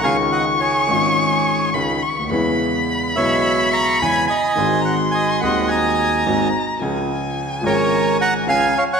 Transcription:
<<
  \new Staff \with { instrumentName = "Violin" } { \time 4/4 \key cis \mixolydian \tempo 4 = 106 cis'''2. b''8 cis'''8 | b''1 | bis''2 ais''2 | gis''1 | }
  \new Staff \with { instrumentName = "Bandoneon" } { \time 4/4 \key cis \mixolydian <eis'' gis''>8 <dis'' fis''>8 <gis' cis''>2 r4 | r4. <cis'' e''>4 <ais'' cis'''>8 <gis'' b''>8 <dis'' gis''>8~ | <dis'' gis''>8 <fis'' ais''>8 <dis'' gis''>8 <dis'' fis''>8 <dis'' gis''>4. r8 | r4. <ais' cis''>4 <fis'' ais''>8 <eis'' gis''>8 <cis'' eis''>16 <cis'' fis''>16 | }
  \new Staff \with { instrumentName = "Grand piano" } { \clef bass \time 4/4 \key cis \mixolydian <cis, cis dis gis cis' eis'>4. <gis,, gis, dis gis cis' eis'>4. <cis, cis dis gis cis' eis'>8 r32 cis,32 d,32 dis,32 | <e, cis e gis b e'>4. <b,, b, cis gis b e'>4. <e, cis e gis b e'>8 r8 | <gis,, gis, dis gis bis fis'>4. <dis,, dis, dis gis bis fis'>4. <gis,, gis, dis gis bis fis'>8 r8 | <cis, cis eis gis cis' gis'>4. <gis,, gis, eis gis cis' gis'>4. <cis, cis eis gis cis' gis'>8 r8 | }
>>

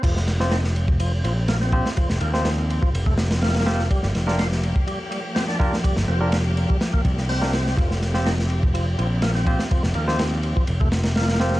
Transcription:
<<
  \new Staff \with { instrumentName = "Tine electric piano" } { \time 4/4 \key g \minor \tempo 4 = 124 r8. <c' f' g' c''>16 r2 r8 <c' f' g' c''>16 r16 | r8. <c' f' g' c''>16 r2 r8 <c' f' g' c''>16 r16 | r8. <d' f' g' bes'>16 r2 r8 <d' f' g' bes'>16 r16 | r8. <d' f' g' bes'>16 r2 r16 <d' f' g' bes'>16 r8 |
r8. <c' f' g' c''>16 r2 r8 <c' f' g' c''>16 r16 | r8. <c' f' g' c''>16 r2 r8 <c' f' g' c''>16 r16 | }
  \new Staff \with { instrumentName = "String section" } { \time 4/4 \key g \minor << { <f g'>1~ | <f g'>1~ | <f g'>1~ | <f g'>1~ |
<f g'>1~ | <f g'>1 | } \\ { c'1~ | c'1 | bes1~ | bes1 |
c'1~ | c'1 | } >> }
  \new Staff \with { instrumentName = "Tonewheel organ" } { \clef bass \time 4/4 \key g \minor f16 f16 r16 f16 ees'16 r8. f16 r16 f16 r16 bes16 c'16 c'16 r16 | f16 r16 bes16 ees16 r8. f16 r16 a16 r8 bes4 | g16 g16 r16 g16 f'16 r8. g16 r16 g16 r16 c'16 d'16 d'16 r16 | g16 r16 c'16 f16 r8. g16 r16 bes16 r8 c'4 |
f16 f16 r16 f16 ees'16 r8. f16 r16 f16 r16 bes16 c'16 c'16 r16 | f16 r16 bes16 ees16 r8. f16 r16 a16 r8 bes4 | }
  \new Staff \with { instrumentName = "Picked electric bass" } { \clef bass \time 4/4 \key g \minor f,,2~ f,,8 bes,,4~ bes,,16 r16 | r16 f,,16 ees,4~ ees,16 r16 f,,2 | r16 g,,16 f,,4~ f,,16 r2 r16 | r16 g,,16 f,,4~ f,,16 r8. c,4. |
f,,2~ f,,8 bes,,4~ bes,,16 r16 | r16 f,,16 ees,4~ ees,16 r16 f,,2 | }
  \new DrumStaff \with { instrumentName = "Drums" } \drummode { \time 4/4 <cymc bd cymr>16 sn16 <cymr sn>16 sn16 <cymr sn>16 sn16 cymr16 bd16 cymr8 cymr8 <cymr sn>16 sn16 <bd cymr>16 sn16 | <bd cymr>16 sn16 cymr16 sn16 <cymr sn>8 cymr16 bd16 cymr16 bd16 <cymr sn>16 <cymr sn>16 <cymr sn>32 <cymr sn>32 <cymr sn>32 <cymr sn>32 <cymr sn>16 sn16 | <bd cymr>16 sn16 <cymr sn>16 sn16 <cymr sn>16 sn16 cymr16 bd16 cymr8 cymr8 <cymr sn>16 sn16 <bd cymr>16 sn16 | <bd cymr>16 sn8. <cymr sn>8 cymr16 bd16 <cymr sn>16 bd16 <bd cymr>16 sn16 hho16 sn16 <cymr sn>16 sn16 |
<bd cymr>16 sn16 <cymr sn>16 sn16 <cymr sn>16 sn16 cymr16 bd16 cymr8 cymr8 <cymr sn>16 sn16 <bd cymr>16 sn16 | <bd cymr>16 sn16 cymr16 sn16 <cymr sn>8 cymr16 bd16 cymr16 bd16 <cymr sn>16 <cymr sn>16 <cymr sn>32 <cymr sn>32 <cymr sn>32 <cymr sn>32 <cymr sn>16 sn16 | }
>>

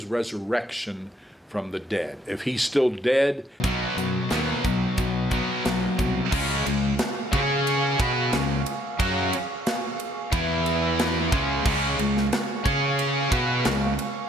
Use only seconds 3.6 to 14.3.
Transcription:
<<
  \new Staff \with { instrumentName = "Analog synth pad" } { \time 4/4 \key ces \lydian \tempo 4 = 90 r1 | <aes' f'' des'''>1~ | <aes' f'' des'''>2 <b' e'' e'''>4. <aes' f'' des'''>8~ | <aes' f'' des'''>1 | }
  \new Staff \with { instrumentName = "Distorted electric guitar" } { \time 4/4 \key ces \lydian <ces ges ces'>1 | <des aes des'>8 <des aes>8 r8 <des' aes' des''>4 <ces' ges' ces''>8 <des aes>8 r8 | <ges des' ges'>8 r4. <e b e'>4. <des aes des'>8 | <des aes des'>8 <des aes>8 r8 <des' aes' des''>4 <ces' ges' ces''>8 <des aes>8 r8 | }
  \new Staff \with { instrumentName = "Distorted electric guitar" } { \clef bass \time 4/4 \key ces \lydian <ces ges ces'>8 <ces ges>8 <ces ges ces'>8 <ces ges>8 <ces ges>8 <ces ges ces'>8 <ces ges>8 <ces ges>8 | <des aes des'>8 <des aes>8 r8 <des' aes' des''>4 <ces' ges' ces''>8 <des aes>8 r8 | <ges des' ges'>8 r4. <e b e'>4. <des aes des'>8 | <des aes des'>8 <des aes>8 r8 <des' aes' des''>4 <ces' ges' ces''>8 <des aes>8 r8 | }
  \new Staff \with { instrumentName = "Distorted electric guitar" } { \clef bass \time 4/4 \key ces \lydian <ces ges ces'>8 <ces ges>8 <ces ges ces'>8 <ces ges>8 <ces ges>8 <ces ges ces'>8 <ces ges>8 <ces ges>8 | <des aes des'>8 <des aes>8 r8 <des' aes' des''>4 <ces' ges' ces''>8 <des aes>8 r8 | <ges des' ges'>8 r4. <e b e'>4. <des aes des'>8 | <des aes des'>8 <des aes>8 r8 <des' aes' des''>4 <ces' ges' ces''>8 <des aes>8 r8 | }
  \new Staff \with { instrumentName = "Fingered electric bass" } { \clef bass \time 4/4 \key ces \lydian ces,8 ges,8 ees,8 ces,8 ces,4 ces,8 c,8 | des,8 des,8 r8 des4 ces8 des,8 r8 | ges,8 r4. e,4. des,8 | des,8 des,8 r8 des4 ces8 des,8 r8 | }
  \new DrumStaff \with { instrumentName = "Drums" } \drummode { \time 4/4 <hh bd>8 hh8 <hh sn>8 <hh bd>8 <hh bd>8 <hh bd>8 <hh sn>8 <hh bd>8 | <cymc bd>8 cymr8 <cymr sn>8 <bd cymr>8 cymr8 <bd cymr>8 <cymr sn>8 cymr8 | <bd cymr>8 cymr8 <cymr sn>8 cymr8 <bd cymr>8 cymr8 <cymr sn>8 <bd cymr>8 | <cymc bd>8 cymr16 sn16 <cymr sn>8 <bd cymr>8 cymr8 <bd cymr>8 <cymr sn>8 cymr8 | }
>>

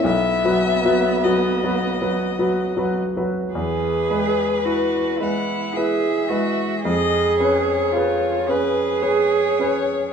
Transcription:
<<
  \new Staff \with { instrumentName = "Violin" } { \time 3/4 \key e \major \tempo 4 = 54 e''4 dis''4. r8 | b'4. fis''8 e''4 | dis''8 cis''4 b'8 cis''4 | }
  \new Staff \with { instrumentName = "Cello" } { \time 3/4 \key e \major b2~ b8 r8 | gis'4 fis'8 e'8 gis'8 fis'8 | gis'4 eis'8 gis'4. | }
  \new Staff \with { instrumentName = "Grand piano" } { \time 3/4 \key e \major \tuplet 3/2 { b,,8 <fis fis' b'>8 <fis fis' b'>8 <fis fis' b'>8 <fis fis' b'>8 <fis fis' b'>8 <fis fis' b'>8 <fis fis' b'>8 <fis fis' b'>8 } | e,8 <gis b'>8 <e' b'>8 <gis b'>8 <e' b'>8 <gis b'>8 | eis,8 <cis' b'>8 <gis' b'>8 <cis' b'>8 <gis' b'>8 <cis' b'>8 | }
>>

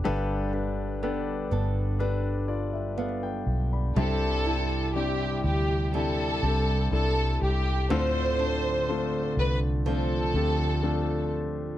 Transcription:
<<
  \new Staff \with { instrumentName = "Violin section" } { \time 4/4 \key c \major \tempo 4 = 61 r1 | a'4 g'8 g'8 a'4 a'8 g'8 | c''4. b'8 a'4. r8 | }
  \new Staff \with { instrumentName = "Grand piano" } { \time 4/4 \key c \major << { r2 r8 <f' d''>16 <g' e''>16 <a' f''>16 <b' g''>8 <d'' b''>16~ | <d'' b''>16 r2. r8. | r1 | } \\ { <d' g' a' b'>8 <d' g' a' b'>8 <d' g' a' b'>4 <d' g' a' b'>4 r4 | <g c' d' e' g'>4 <g c' d' e' g'>4 <g c' d' e' g'>8 <g c' d' e' g'>8 <g c' d' e' a'>4 | <a c' d' f' a'>4 <a c' d' f' a'>4 <a c' d' f' c''>8 <a c' d' f' g'>8 <a c' d' f' a'>4 | } >> }
  \new Staff \with { instrumentName = "Grand piano" } { \clef bass \time 4/4 \key c \major <g, d>4. r2 r8 | g,4. r2 r8 | a,4. r2 r8 | }
  \new Staff \with { instrumentName = "Nylon-string guitar" } { \time 4/4 \key c \major g,4 b8 <b d' a'>8 d'4 b4 | c8 e'4. g2 | d8 d'4. f2 | }
  \new Staff \with { instrumentName = "Fingered electric bass" } { \clef bass \time 4/4 \key c \major g,,4. g,,2 b,,8 | c,4. d,4 c,8 c,8 c,8 | d,4. c,4 d,4. | }
>>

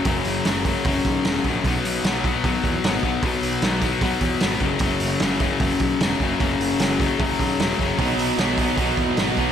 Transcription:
<<
  \new Staff \with { instrumentName = "Distorted electric guitar" } { \clef bass \time 4/4 \key b \major \tempo 4 = 151 r1 | r1 | r1 | r1 |
r1 | <b, fis b dis'>4 <b, fis b dis'>8 <b, fis b dis'>8 <b, fis b dis'>4 <b, fis b dis'>8 <b, fis b dis'>8 | }
  \new Staff \with { instrumentName = "Distorted electric guitar" } { \clef bass \time 4/4 \key b \major <fis, cis fis>4 <fis, cis fis>8 <fis, cis fis>8 <fis, cis fis>4 <fis, cis fis>8 <fis, cis fis>8 | <b, fis b>4 <b, fis b>8 <b, fis b>8 <b, fis b>4 <b, fis b>8 <b, fis b>8 | <b, fis b>4 <b, fis b>8 <b, fis b>8 <b, fis b>4 <b, fis b>8 <fis, cis fis>8 | <fis, cis fis>4 <fis, cis fis>8 <fis, cis fis>8 <fis, cis fis>4 <fis, cis fis>8 <fis, cis fis>8 |
<fis, cis fis>4 <fis, cis fis>8 <fis, cis fis>8 <fis, cis fis>4 <fis, cis fis>8 <fis, cis fis>8 | <b, fis b>4 <b, fis b>8 <b, fis b>8 <b, fis b>4 <b, fis b>8 <b, fis b>8 | }
  \new Staff \with { instrumentName = "Picked electric bass" } { \clef bass \time 4/4 \key b \major fis,,8 fis,,8 fis,,4 fis,,8 b,,8 e,,8 ais,,8 | b,,8 b,,8 b,,4 b,,8 e,8 gis,,8 b,,8 | b,,8 b,,8 b,,4 b,,8 e,8 gis,,8 fis,,8 | fis,,8 fis,,8 fis,,4 fis,,8 b,,8 e,,8 fis,,8 |
fis,,8 fis,,8 fis,,4 fis,,8 b,,8 e,,8 fis,,8 | b,,8 b,,8 b,,4 b,,8 e,8 gis,,8 b,,8 | }
  \new DrumStaff \with { instrumentName = "Drums" } \drummode { \time 4/4 <hho bd>8 hho8 <hho sn>8 <hho bd>8 <hho bd>8 <hho bd>8 <hho sn>8 <hho bd>8 | <hho bd>8 hho8 <hho sn>8 <hho bd>8 <hho bd>8 <hho bd>8 <hho sn>8 <hho bd>8 | <hho bd>8 hho8 <hho sn>8 <hho bd>8 <hho bd>8 <hho bd>8 <hho sn>8 <hho bd>8 | <hho bd>8 hho8 <hho sn>8 <hho bd>8 <hho bd>8 <hho bd>8 <hho sn>8 <hho bd>8 |
<hho bd>8 hho8 <hho sn>8 <hho bd>8 <hho bd>8 <hho bd>8 <hho sn>8 <hho bd>8 | <hho bd>8 hho8 <hho sn>8 <hho bd>8 <hho bd>8 <hho bd>8 <hho sn>8 <hho bd>8 | }
>>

